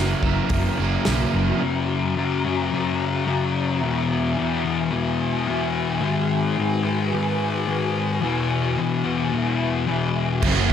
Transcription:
Already playing: fingered electric bass F#1, distorted electric guitar F#2 C#3 F#3, overdriven electric guitar C#3 E3 A#3, ambient pad F#4 E5 A#5
0.00 overdriven electric guitar E4
0.23 fingered electric bass F#1, distorted electric guitar C#3 F#3, overdriven electric guitar A#3 E4, kick
0.27 overdriven electric guitar E3
0.49 fingered electric bass F#1, distorted electric guitar F#2 C#3 F#3, kick, open hi-hat
0.79 fingered electric bass F#1, distorted electric guitar C#3 F#3, overdriven electric guitar E3 A#3 E4
1.05 fingered electric bass B1, distorted electric guitar F#2 C#3 F#3, overdriven electric guitar C#3 E3 A#3, snare, open hi-hat
1.10 overdriven electric guitar E4
1.33 fingered electric bass F#1, distorted electric guitar C#3 F#3
1.60 distorted electric guitar F#2 C#3 F#3, ambient pad F#4 E5 A#5
2.16 distorted electric guitar F#2 C#3 F#3
2.45 distorted electric guitar C#3 F#3
2.72 distorted electric guitar F#2 C#3 F#3
3.26 distorted electric guitar F#2 C#3 F#3
3.82 distorted electric guitar E2 B2 E3, ambient pad G#5
4.37 distorted electric guitar E2 B2 E3
4.64 distorted electric guitar B2 E3
4.91 distorted electric guitar E2 B2 E3
5.47 distorted electric guitar E2 B2 E3
6.00 distorted electric guitar G#2 D#3 G#3, ambient pad B4
6.57 distorted electric guitar G#2 D#3 G#3
6.83 distorted electric guitar D#3 G#3
7.13 distorted electric guitar G#2 D#3 G#3
7.67 distorted electric guitar G#2 D#3 G#3
8.22 distorted electric guitar E2 B2 E3, ambient pad E5
8.77 distorted electric guitar E2 B2 E3
9.04 distorted electric guitar B2 E3
9.32 distorted electric guitar E2 B2 E3
9.86 distorted electric guitar E2 B2 E3
10.42 fingered electric bass F#1, distorted electric guitar F#2 C#3 F#3, overdriven electric guitar F#2 C#3 E3 A#3 C#4, kick, crash
10.47 ambient pad A#5

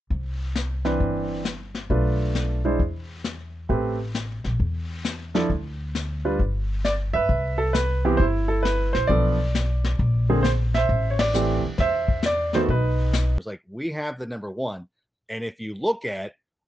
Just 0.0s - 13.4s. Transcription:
0.10 upright bass C2, brush sweep, kick
0.55 snare, hi-hat pedal
0.85 grand piano E3 C4 D4 B4, snare
1.00 upright bass G1, brush sweep, kick
1.45 snare, hi-hat pedal
1.75 snare
1.90 upright bass B1, grand piano A3 D4 F4 B4, brush sweep, kick
2.35 snare, hi-hat pedal
2.65 grand piano G#3 D4 E4 C5
2.79 upright bass E2, brush sweep, kick
3.24 snare, hi-hat pedal
3.69 upright bass A1, grand piano A3 C4 G4 B4, brush sweep, kick
4.15 snare, hi-hat pedal
4.44 upright bass A#1, snare
4.60 upright bass E2, brush sweep, kick
5.05 snare, hi-hat pedal
5.35 grand piano F3 D4 E4 A4, snare
5.50 upright bass D2, brush sweep, kick
5.95 snare, hi-hat pedal
6.25 grand piano G3 D4 F4 B4
6.39 upright bass G1, brush sweep, kick
6.85 grand piano D5, snare, hi-hat pedal
7.13 upright bass G2, grand piano B4 E5
7.29 upright bass C2, brush sweep, kick
7.58 grand piano A4
7.73 grand piano B4, snare, hi-hat pedal
8.05 grand piano E3 B3 C4 G4
8.17 upright bass G1, grand piano C5, brush sweep, kick
8.21 grand piano E4
8.48 grand piano A4
8.63 grand piano B4, snare, hi-hat pedal
8.93 upright bass A#1, grand piano C5, snare
9.07 upright bass B1, grand piano F3 B3 D4 A4 D5, brush sweep, kick
9.55 snare, hi-hat pedal
9.84 snare
9.99 upright bass A#1, brush sweep, kick
10.29 grand piano D3 A#3 C4 G#4
10.43 grand piano C5, snare, hi-hat pedal
10.74 grand piano C5 E5, snare
10.89 upright bass A1, brush sweep, kick
11.11 grand piano C#5
11.19 grand piano D5, snare, ride
11.34 grand piano E3 A3 C4 G4, hi-hat pedal
11.64 muted upright bass stroke
11.78 upright bass E2, grand piano C5 E5, brush sweep, kick, snare
12.08 kick
12.23 grand piano D5, snare, hi-hat pedal
12.53 grand piano D#3 A3 B3 F#4 C5, snare
12.68 upright bass B1, grand piano B4, brush sweep, kick
12.73 grand piano D#4
13.13 snare, hi-hat pedal

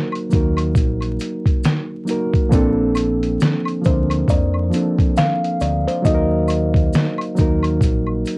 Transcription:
Already playing: reed electric piano F#3 A#3 D#4 F#4 A#4, kalimba A#4
0.12 closed hi-hat, high woodblock
0.29 fingered electric bass D#2, reed electric piano F#3 A#3 D#4, kick, closed hi-hat, maracas
0.34 reed electric piano F#4 A#4
0.57 closed hi-hat, high woodblock
0.75 fingered electric bass A#1, kick, closed hi-hat, maracas
1.01 closed hi-hat, high woodblock
1.19 closed hi-hat, maracas
1.46 kick, closed hi-hat
1.64 snare, closed hi-hat, maracas
2.05 reed electric piano F#3 A#3 D#4, maracas
2.09 reed electric piano F#4 A#4, closed hi-hat
2.34 kick, closed hi-hat
2.49 fingered electric bass A#1, reed electric piano F3 A#3 C4, kick, closed hi-hat, maracas
2.54 reed electric piano D4 A4
2.95 closed hi-hat, high woodblock, maracas
3.23 closed hi-hat
3.40 snare, closed hi-hat, maracas
3.65 closed hi-hat, high woodblock
3.82 reed electric piano F3 A#3 C4, maracas
3.86 fingered electric bass D2, reed electric piano D4 A#4, kalimba C5, kick, closed hi-hat
4.10 closed hi-hat, high woodblock
4.28 fingered electric bass F2, kalimba D5, kick, closed hi-hat, maracas
4.54 high woodblock
4.70 reed electric piano F3 A#3 C4, closed hi-hat, maracas
4.75 reed electric piano D4 A4
4.99 kick, closed hi-hat
5.17 kalimba F5, snare, closed hi-hat, maracas
5.44 closed hi-hat
5.60 fingered electric bass D2, kalimba D5, closed hi-hat, maracas
5.88 kalimba C5, closed hi-hat
6.02 fingered electric bass D#2, reed electric piano F#3 A#3 D#4, kalimba D#5, kick, maracas
6.06 reed electric piano F#4 A4, closed hi-hat
6.14 reed electric piano A#4
6.48 closed hi-hat, high woodblock, maracas
6.74 kick, closed hi-hat
6.93 snare, closed hi-hat, maracas
7.18 closed hi-hat, high woodblock
7.35 reed electric piano F#3 A#3 D#4, kick, maracas
7.39 fingered electric bass D#2, reed electric piano F#4 A#4, closed hi-hat
7.63 closed hi-hat, high woodblock
7.81 fingered electric bass A#1, kick, closed hi-hat, maracas
8.06 high woodblock
8.25 closed hi-hat, maracas

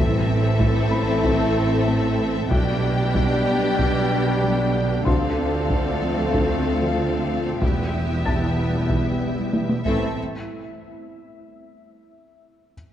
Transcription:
Already playing: double bass section A1, cello section A2, trombone section E3 A3, ambient pad A3 C4 E4 E5, french horn section C4 E4, viola section C4, violin section A4 E5
0.27 synth arpeggio sound A4
0.43 synth arpeggio sound A4
0.59 synth arpeggio sound A3, taiko
0.75 synth arpeggio sound A4
0.91 synth arpeggio sound C4, felt piano B5
1.07 synth arpeggio sound C4
1.23 synth arpeggio sound A3, taiko
1.40 synth arpeggio sound E4
1.56 synth arpeggio sound A4
1.72 synth arpeggio sound C4
1.88 synth arpeggio sound A3
2.04 synth arpeggio sound E4
2.19 synth arpeggio sound C4
2.35 synth arpeggio sound A4
2.51 double bass section B1, cello section B2, trombone section D3 G3, synth arpeggio sound G3, ambient pad B3 D4 G4 D5, french horn section B3 G4, viola section D4, violin section G4 G5, taiko
2.83 synth arpeggio sound G4
2.99 synth arpeggio sound G4
3.15 synth arpeggio sound G3, taiko
3.31 synth arpeggio sound G4
3.47 synth arpeggio sound B3
3.63 synth arpeggio sound B3
3.79 synth arpeggio sound G3, taiko
3.95 synth arpeggio sound D4
4.12 synth arpeggio sound G4
4.28 synth arpeggio sound B3
4.43 synth arpeggio sound G3
4.59 synth arpeggio sound D4
4.75 synth arpeggio sound B3
4.91 synth arpeggio sound G4
5.05 double bass section D2, cello section D2, synth arpeggio sound D3, ambient pad A3 C4 F4, trombone section A3, viola section C4, french horn section C4 F4, violin section A4 F5, felt piano C6, taiko
5.38 synth arpeggio sound C4
5.54 synth arpeggio sound C4
5.70 synth arpeggio sound D3, taiko
5.86 synth arpeggio sound C4
6.02 synth arpeggio sound F3
6.18 synth arpeggio sound F3
6.34 synth arpeggio sound D3, taiko
6.50 synth arpeggio sound A3
6.66 synth arpeggio sound C4
6.82 synth arpeggio sound F3
6.98 synth arpeggio sound D3
7.13 synth arpeggio sound A3
7.30 synth arpeggio sound F3
7.46 synth arpeggio sound C4
7.60 double bass section E1, cello section E2, trombone section E3 G3, synth arpeggio sound E3, ambient pad G3 B3 E4 E5, viola section B3, french horn section B3 E4, violin section G4 E5, taiko
7.94 synth arpeggio sound E4
8.10 synth arpeggio sound E4
8.25 synth arpeggio sound E3, felt piano A5 A6, taiko
8.42 synth arpeggio sound E4
8.58 synth arpeggio sound G3
8.74 synth arpeggio sound G3
8.90 synth arpeggio sound E3, taiko
9.06 synth arpeggio sound B3
9.22 synth arpeggio sound E4
9.38 synth arpeggio sound G3
9.53 synth arpeggio sound E3, taiko high
9.69 synth arpeggio sound B3, taiko high
9.84 double bass section A1, cello section A2, trombone section E3 A3, viola section C4, french horn section C4 E4, violin section A4 E5, taiko

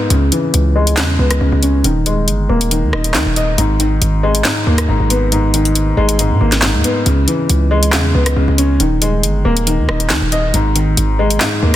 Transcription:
Already playing: grand piano G#2 D#3 G#3 A#3 B3
0.10 808-style bass C#2, grand piano C#3, closed hi-hat
0.32 grand piano E3, closed hi-hat
0.54 808-style bass C#2, closed hi-hat
0.76 grand piano G#3
0.87 closed hi-hat
0.97 808-style bass E2, grand piano C#3, snare, clap, closed hi-hat
1.19 808-style bass C#2, grand piano B3
1.31 cross-stick, closed hi-hat
1.41 808-style bass C#2, grand piano C#3
1.52 808-style bass C#2
1.63 grand piano C#4, closed hi-hat
1.84 808-style bass D#1, grand piano D#3, closed hi-hat
2.06 grand piano G#3, closed hi-hat
2.28 808-style bass G1, closed hi-hat
2.49 808-style bass D#1, grand piano A#3
2.61 closed hi-hat
2.71 grand piano D#3, closed hi-hat
2.83 808-style bass D#2
2.93 808-style bass D#1, grand piano D#4, cross-stick
3.04 closed hi-hat
3.15 808-style bass D#2, grand piano D#3, snare, clap
3.26 808-style bass D#1
3.36 grand piano D#5, closed hi-hat
3.58 808-style bass G#1, grand piano G#2, closed hi-hat
3.80 grand piano D#3, closed hi-hat
4.02 808-style bass G#1, closed hi-hat
4.23 grand piano G#3
4.35 closed hi-hat
4.45 grand piano G#2, snare, clap, closed hi-hat
4.67 808-style bass D#2, grand piano A#3
4.78 cross-stick, closed hi-hat
4.89 808-style bass G#1, grand piano G#2
5.00 808-style bass G#1
5.10 grand piano B3, closed hi-hat
5.32 grand piano G#2, closed hi-hat
5.54 grand piano D#3, closed hi-hat
5.65 closed hi-hat
5.75 closed hi-hat
5.97 808-style bass G#1, grand piano G#3
6.09 closed hi-hat
6.19 grand piano G#2, closed hi-hat
6.31 808-style bass G#2
6.41 808-style bass G#1, grand piano A#3
6.52 snare, closed hi-hat
6.62 grand piano G#2, snare, clap
6.74 808-style bass D#2
6.84 grand piano B3, closed hi-hat
7.06 808-style bass C#2, grand piano C#3, closed hi-hat
7.28 grand piano E3, closed hi-hat
7.49 808-style bass C#2, closed hi-hat
7.71 grand piano G#3
7.83 closed hi-hat
7.93 808-style bass E2, grand piano C#3, snare, clap, closed hi-hat
8.15 808-style bass C#2, grand piano B3
8.26 cross-stick, closed hi-hat
8.36 808-style bass C#2, grand piano C#3
8.48 808-style bass C#2
8.58 grand piano C#4, closed hi-hat
8.80 808-style bass D#1, grand piano D#3, closed hi-hat
9.02 grand piano G#3, closed hi-hat
9.23 808-style bass G1, closed hi-hat
9.45 808-style bass D#1, grand piano A#3
9.57 closed hi-hat
9.67 grand piano D#3, closed hi-hat
9.78 808-style bass D#2
9.89 808-style bass D#1, grand piano D#4, cross-stick
10.00 closed hi-hat
10.10 808-style bass D#2, grand piano D#3, snare, clap
10.22 808-style bass D#1
10.32 grand piano D#5, closed hi-hat
10.54 808-style bass G#1, grand piano G#2, closed hi-hat
10.76 grand piano D#3, closed hi-hat
10.97 808-style bass G#1, closed hi-hat
11.19 grand piano G#3
11.30 closed hi-hat
11.41 grand piano G#2, snare, clap, closed hi-hat
11.63 808-style bass D#2, grand piano A#3

